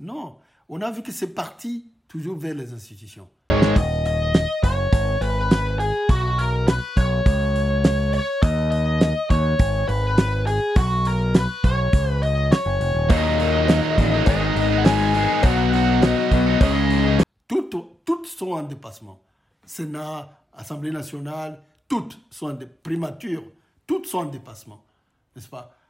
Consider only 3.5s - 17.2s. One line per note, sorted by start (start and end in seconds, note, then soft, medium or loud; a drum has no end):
3.50 3.72 G#1 medium
3.50 3.75 G#2 medium
3.50 3.75 D#3 medium
3.50 3.76 G#3 loud
3.50 3.75 D#4 medium
3.50 3.75 G#4 medium
3.50 3.78 C#5 medium
3.50 3.75 D#5 medium
3.62 snare medium
3.76 4.45 D#1 medium
3.76 4.05 D#5 medium
3.76 kick loud
3.76 open hi-hat medium
4.05 4.63 D#5 medium
4.05 open hi-hat medium
4.34 snare loud
4.34 open hi-hat medium
4.63 4.86 F#1 medium
4.63 5.24 C#5 medium
4.63 kick medium
4.63 open hi-hat medium
4.93 5.16 G#1 medium
4.93 kick loud
4.93 open hi-hat medium
5.21 5.91 G#1 medium
5.21 5.79 B4 medium
5.21 open hi-hat medium
5.51 snare loud
5.51 open hi-hat medium
5.79 6.10 G#4 medium
5.79 open hi-hat soft
6.09 6.78 B1 medium
6.09 6.40 F#4 medium
6.09 kick loud
6.09 open hi-hat medium
6.38 6.68 A#4 medium
6.38 open hi-hat medium
6.68 6.95 B4 medium
6.68 snare loud
6.68 open hi-hat medium
6.97 7.20 B1 medium
6.97 8.13 C#5 medium
6.97 kick medium
6.97 open hi-hat soft
7.26 8.19 C#2 medium
7.26 kick loud
7.26 open hi-hat medium
7.56 open hi-hat soft
7.84 snare loud
7.84 open hi-hat medium
8.13 8.42 C#5 medium
8.13 open hi-hat medium
8.43 9.12 D#2 medium
8.43 8.70 D#5 medium
8.43 kick loud
8.43 open hi-hat medium
8.71 9.30 D#5 medium
8.71 open hi-hat medium
9.01 snare loud
9.01 open hi-hat medium
9.30 9.53 D#2 medium
9.30 9.85 C#5 medium
9.30 kick medium
9.30 open hi-hat medium
9.59 9.83 G#1 medium
9.59 kick loud
9.59 open hi-hat medium
9.88 10.58 G#1 medium
9.88 10.46 B4 medium
9.88 open hi-hat medium
10.18 snare loud
10.18 open hi-hat medium
10.47 10.77 G#4 medium
10.47 open hi-hat medium
10.76 11.46 B1 medium
10.76 11.06 F#4 medium
10.76 kick loud
10.76 open hi-hat medium
11.05 11.36 A#4 medium
11.05 open hi-hat medium
11.34 11.63 B4 medium
11.34 snare loud
11.34 open hi-hat medium
11.64 11.87 B1 medium
11.64 12.11 C#5 medium
11.64 kick medium
11.64 open hi-hat soft
11.93 12.51 C#2 medium
11.93 kick loud
11.93 open hi-hat medium
12.11 12.23 B4 medium
12.23 12.52 D#5 medium
12.23 open hi-hat soft
12.52 13.10 C#5 medium
12.52 snare loud
12.52 open hi-hat medium
12.66 12.79 F#1 medium
12.80 12.94 F1 medium
12.80 open hi-hat medium
12.94 13.08 D#1 medium
13.09 13.67 D#2 medium
13.09 13.80 D#2 medium
13.09 13.67 A#2 medium
13.09 13.38 D#3 medium
13.09 13.39 F#3 loud
13.09 13.40 A#3 loud
13.09 13.41 D#4 loud
13.09 14.23 D#5 medium
13.09 kick loud
13.09 open hi-hat medium
13.09 cowbell medium
13.39 13.68 D#3 medium
13.39 13.69 F#3 medium
13.39 13.69 A#3 medium
13.39 13.71 D#4 medium
13.39 open hi-hat soft
13.68 14.12 D#2 medium
13.68 14.12 A#2 medium
13.68 13.84 D#3 medium
13.68 13.83 F#3 medium
13.68 13.82 A#3 medium
13.68 13.82 D#4 loud
13.68 snare loud
13.68 open hi-hat medium
13.68 cowbell medium
13.82 13.96 D#3 medium
13.82 13.97 F#3 medium
13.82 13.97 A#3 medium
13.82 13.98 D#4 medium
13.97 14.21 A1 medium
13.97 14.27 D#2 medium
13.97 14.26 A#2 medium
13.97 14.25 D#3 medium
13.97 muted distorted electric guitar stroke soft
13.97 kick medium
13.97 open hi-hat medium
14.12 14.26 D#3 medium
14.12 14.26 F#3 medium
14.12 14.26 A#3 medium
14.12 14.29 D#4 medium
14.26 14.50 G#1 medium
14.26 14.71 G#2 medium
14.26 14.71 D#3 medium
14.26 14.43 G#3 medium
14.26 14.41 B3 loud
14.26 14.40 D#4 medium
14.26 14.76 D#5 medium
14.26 kick loud
14.26 open hi-hat medium
14.26 cowbell medium
14.41 14.72 G#3 medium
14.41 14.71 B3 medium
14.41 14.70 D#4 medium
14.56 15.25 G#1 medium
14.56 open hi-hat medium
14.71 14.85 G#3 medium
14.71 14.86 B3 medium
14.71 14.87 D#4 medium
14.78 14.85 F#5 medium
14.85 15.29 G#2 medium
14.85 15.12 D#3 medium
14.85 15.01 G#3 medium
14.85 15.00 B3 medium
14.85 14.99 D#4 medium
14.85 15.40 G#5 medium
14.85 snare loud
14.85 open hi-hat medium
14.85 cowbell medium
14.99 15.14 G#3 medium
14.99 15.14 B3 medium
14.99 15.16 D#4 medium
15.14 15.43 G#2 medium
15.14 15.42 D#3 medium
15.14 15.30 G#3 medium
15.14 15.29 B3 medium
15.14 15.28 D#4 medium
15.14 open hi-hat medium
15.28 15.43 G#3 medium
15.28 15.43 B3 medium
15.28 15.45 D#4 medium
15.43 16.13 B1 medium
15.43 16.00 B2 medium
15.43 15.71 F#3 medium
15.43 15.72 B3 loud
15.43 15.74 D#4 loud
15.43 15.74 F#4 loud
15.43 15.71 F#5 loud
15.43 kick loud
15.43 open hi-hat medium
15.43 cowbell medium
15.72 16.01 F#3 medium
15.72 16.02 B3 medium
15.72 16.03 D#4 medium
15.72 16.03 F#4 medium
15.72 16.00 F#5 medium
15.72 open hi-hat medium
16.01 16.46 B2 medium
16.01 16.31 F#3 medium
16.01 16.19 B3 medium
16.01 16.18 D#4 loud
16.01 16.16 F#4 loud
16.01 16.61 D#5 medium
16.01 snare loud
16.01 open hi-hat medium
16.01 cowbell medium
16.17 16.31 B3 medium
16.17 16.32 D#4 medium
16.17 16.32 F#4 medium
16.31 16.55 B1 medium
16.31 16.59 B2 medium
16.31 16.60 F#3 medium
16.31 16.59 B3 medium
16.31 muted distorted electric guitar stroke soft
16.31 kick medium
16.31 open hi-hat soft
16.46 16.61 B3 medium
16.46 16.62 D#4 medium
16.46 16.59 F#4 medium
16.60 17.23 C#2 medium
16.60 17.05 C#3 medium
16.60 17.05 G#3 medium
16.60 16.78 C#4 medium
16.60 16.77 D#4 medium
16.60 16.75 G#4 loud
16.60 17.19 D#5 medium
16.60 kick loud
16.60 open hi-hat medium
16.60 cowbell medium
16.76 17.07 C#4 medium
16.76 17.06 D#4 medium
16.76 17.03 G#4 medium
16.90 open hi-hat medium
17.05 17.20 C#4 medium
17.05 17.21 D#4 medium
17.05 17.21 G#4 medium
17.19 17.23 C#3 medium
17.19 17.23 G#3 medium
17.19 17.23 C#5 medium
17.19 snare loud
17.19 open hi-hat medium
17.19 cowbell medium